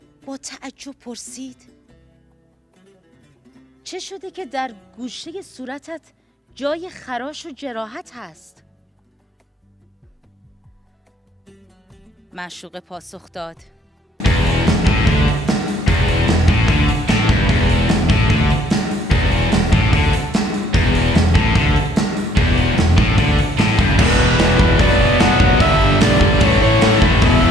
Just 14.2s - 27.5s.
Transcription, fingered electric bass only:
14.26 14.64 E1 medium
14.66 14.85 E1 medium
14.87 15.05 A1 medium
15.07 15.26 D2 medium
15.88 16.26 E1 medium
16.28 16.47 E1 medium
16.48 16.67 A1 medium
16.68 16.87 D2 medium
17.09 17.28 A1 medium
17.29 17.48 G1 medium
17.49 17.87 E1 medium
17.90 18.09 E1 medium
18.10 18.29 A1 medium
18.30 18.49 D2 medium
19.12 19.49 E1 medium
19.53 19.71 E1 medium
19.73 19.92 A1 medium
19.93 20.12 D2 medium
20.75 21.12 E1 medium
21.15 21.34 E1 medium
21.35 21.54 A1 medium
21.56 21.74 D2 loud
22.37 22.75 E1 medium
22.77 22.96 E1 medium
22.98 23.16 A1 medium
23.18 23.37 D2 medium
23.58 23.77 A1 medium
23.79 23.97 G1 medium
23.99 24.17 E1 loud
24.20 24.37 E1 medium
24.39 24.57 E1 medium
24.60 24.77 E1 medium
24.80 24.97 F#1 loud
25.00 25.18 F#1 loud
25.20 25.38 F#1 medium
25.40 25.58 F#1 loud
25.60 25.78 G1 loud
25.81 25.98 G1 medium
26.01 26.19 B1 medium
26.21 26.39 G1 medium
26.41 26.59 A1 loud
26.62 26.80 A1 medium
26.82 27.00 A1 medium
27.02 27.20 A1 loud
27.23 27.40 E1 loud
27.42 27.51 E1 loud

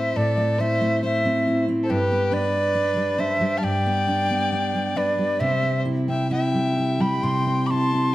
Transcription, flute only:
0.00 0.18 E5 medium
0.17 0.62 D5 medium
0.61 1.04 E5 medium
1.05 1.65 E5 medium
1.84 1.92 C5 medium
1.91 2.35 B4 medium
2.33 3.22 D5 medium
3.20 3.59 E5 medium
3.58 3.66 A5 medium
3.64 4.98 G5 loud
4.97 5.41 D5 medium
5.40 5.81 E5 medium
6.08 6.30 G5 medium
6.31 7.02 G5 medium
7.01 7.25 B5 medium
7.23 7.68 C6 medium
7.67 8.14 C6 medium
7.67 7.72 D6 soft

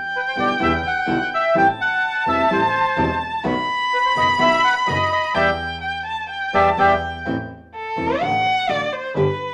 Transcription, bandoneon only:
0.16 0.21 B4 medium
0.28 0.33 C5 medium
0.40 0.50 D5 medium
0.63 0.73 E5 medium
0.87 1.30 F#5 medium
1.34 1.55 E5 medium
1.57 1.68 G5 loud
1.81 2.24 F#5 medium
2.29 2.50 E5 medium
2.53 3.18 C5 medium
3.94 3.99 B4 medium
4.06 4.11 C5 medium
4.18 4.28 D#5 medium
4.41 4.62 E5 medium
4.64 4.75 F#5 medium
4.87 5.10 D#5 loud
5.12 5.33 D#5 medium
5.35 5.50 D5 medium
5.35 5.50 E5 medium
5.35 5.50 G5 medium
6.55 6.69 D5 medium
6.55 6.69 E5 medium
6.55 6.70 G5 medium
6.79 6.94 D5 medium
6.79 6.94 E5 medium
6.79 6.94 G5 medium

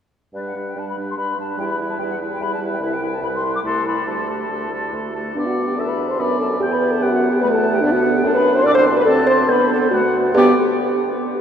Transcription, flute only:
0.35 0.39 D5 medium
0.46 0.71 F#5 soft
0.69 0.80 G5 soft
0.78 0.88 A5 medium
0.89 0.95 B5 medium
1.10 1.14 C6 medium
1.17 1.37 B5 medium
1.39 1.58 A5 medium
1.59 1.63 G5 medium
1.69 1.75 B5 medium
1.89 1.94 A5 medium
1.98 2.03 G5 medium
2.10 2.16 F#5 medium
2.32 2.43 G5 medium
2.42 2.51 B5 medium
2.53 2.59 A5 medium
2.73 2.77 G5 medium
2.82 2.94 E5 medium
2.93 3.15 G5 medium
3.13 3.22 A5 medium
3.23 3.27 B5 medium
3.35 3.54 C6 medium
3.55 3.59 D6 medium
3.65 3.85 C6 medium
3.86 4.06 B5 medium
4.07 4.92 A5 medium
5.36 5.46 D5 medium
5.47 5.70 F#5 medium
5.68 5.78 G5 soft
5.78 5.89 A5 medium
5.88 6.09 B5 medium
6.09 6.21 C6 medium
6.20 6.40 B5 medium
6.40 6.46 A5 medium
6.61 6.73 G5 medium
6.72 6.93 B5 medium
6.92 7.03 A5 medium
7.01 7.12 G5 medium
7.13 7.34 F#5 medium
7.33 7.42 G5 medium
7.42 7.47 B5 medium
7.53 7.75 A5 medium
7.74 7.83 G5 medium
7.85 7.89 D5 medium
7.96 8.18 F#5 medium
8.16 8.28 G5 medium
8.26 8.38 A5 medium
8.37 8.56 B5 medium
8.58 8.66 C6 medium
8.67 8.76 D6 loud
8.77 8.96 C6 medium
8.98 9.07 B5 medium
9.09 9.28 A5 loud
9.28 9.53 C6 medium
9.51 9.71 B5 loud
9.72 9.78 A5 loud
9.93 10.35 F#5 medium
10.37 10.60 G5 medium

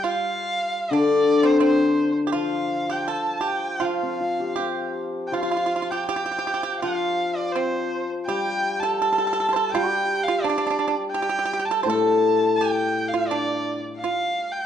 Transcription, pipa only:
0.04 0.88 F4 medium
0.93 1.43 D4 medium
1.43 1.59 C4 medium
1.60 2.13 C4 medium
2.27 2.32 G4 soft
2.32 2.85 F4 medium
2.90 3.07 G4 medium
3.08 3.40 A4 medium
3.41 3.77 G4 medium
3.80 4.53 F4 medium
4.56 4.92 G4 soft
5.34 5.41 F4 medium
5.43 5.49 F4 soft
5.51 5.56 F4 soft
5.57 5.64 F4 soft
5.66 5.72 F4 soft
5.76 5.81 F4 soft
5.82 5.88 F4 soft
5.92 6.08 G4 medium
6.09 6.15 G4 medium
6.16 6.23 G4 soft
6.26 6.30 G4 medium
6.32 6.37 G4 soft
6.39 6.45 G4 soft
6.47 6.53 G4 soft
6.54 6.61 G4 soft
6.63 6.81 G4 medium
6.82 7.51 F4 medium
7.56 8.06 C4 medium
8.29 8.79 G4 medium
8.83 9.00 A4 medium
9.02 9.08 A4 medium
9.13 9.17 A4 medium
9.18 9.24 A4 medium
9.27 9.32 A4 soft
9.33 9.39 A4 medium
9.40 9.46 A4 soft
9.49 9.52 A4 medium
9.49 9.56 C5 soft
9.56 9.73 A4 medium
9.75 10.24 G4 medium
10.28 10.44 F4 medium
10.44 10.48 D4 medium
10.49 10.57 D4 soft
10.58 10.65 D4 medium
10.67 10.69 D4 soft
10.67 10.78 D4 medium
10.79 10.86 D4 soft
10.88 10.94 D4 medium
11.14 11.21 G4 medium
11.22 11.28 G4 medium
11.29 11.36 G4 medium
11.39 11.44 G4 medium
11.45 11.51 G4 medium
11.53 11.58 G4 soft
11.59 11.66 G4 medium
11.71 11.80 A4 medium
11.83 11.88 C5 soft
11.90 12.55 A4 medium
12.61 13.10 G4 medium
13.14 13.29 F4 medium
13.31 13.80 D4 medium
14.04 14.65 F4 medium

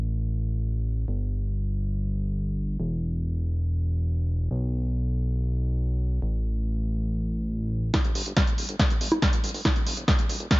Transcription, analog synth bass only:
0.00 1.06 A1 medium
1.08 2.77 G1 medium
2.80 4.49 E1 medium
4.51 6.20 B1 medium
6.22 7.92 A1 medium
8.05 8.12 G1 medium
8.15 8.22 G1 loud
8.26 8.33 G1 medium
8.47 8.54 G1 medium
8.58 8.65 D1 medium
8.69 8.76 G1 medium
8.90 8.97 G1 medium
9.01 9.08 G1 loud
9.12 9.19 G1 medium
9.33 9.40 G1 medium
9.44 9.51 G1 medium
9.54 9.62 G1 medium
9.76 9.83 E1 medium
9.87 9.94 E1 loud
9.97 10.04 E1 medium
10.19 10.26 E1 medium
10.29 10.37 D1 loud
10.40 10.47 E1 medium

